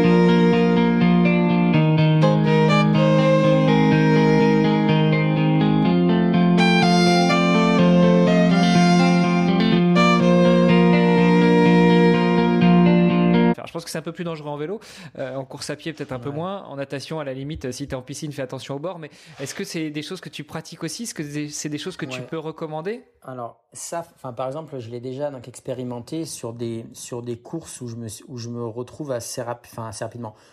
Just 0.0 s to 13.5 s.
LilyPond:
<<
  \new Staff \with { instrumentName = "Violin" } { \time 4/4 \key bes \major \tempo 4 = 124 bes'2~ bes'8 r4. | r8 c''8 bes'8 d''8 c''4. bes'8~ | bes'2~ bes'8 r4. | r4. g''8 f''4 d''4 |
c''4 ees''8 f''2 r8 | r8 d''8 c''4 bes'2~ | bes'2. r4 | }
  \new Staff \with { instrumentName = "Clean electric guitar" } { \clef bass \time 4/4 \key bes \major <f bes d'>8 bes8 f8 bes8 f8 d'8 f8 ees8 | ees8 aes8 ees8 aes8 ees8 c'8 ees8 aes8 | ees8 aes8 ees8 aes8 ees8 c'8 ees8 aes8 | f8 a8 f8 a8 f8 c'8 f8 a8 |
f8 a8 f8 g16 a16 f8 c'8 f8 g16 a16 | f8 bes8 f8 bes8 f8 d'8 f8 bes8 | f8 bes8 f8 bes8 f8 d'8 f8 bes8 | }
>>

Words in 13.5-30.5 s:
faire. Je pense que c'est un peu plus dangereux en vélo, euh, en course à pied peut-être un peu moins, en natation à la limite, si tu es en piscine, fais attention au bord, mais est-ce que c'est des choses que tu pratiques aussi? Est-ce que c'est des choses que tu peux recommander? Alors, ça, enfin par exemple, je l'ai déjà donc expérimenté sur des sur des courses où je me où je me retrouve assez rap, enfin assez rapidement,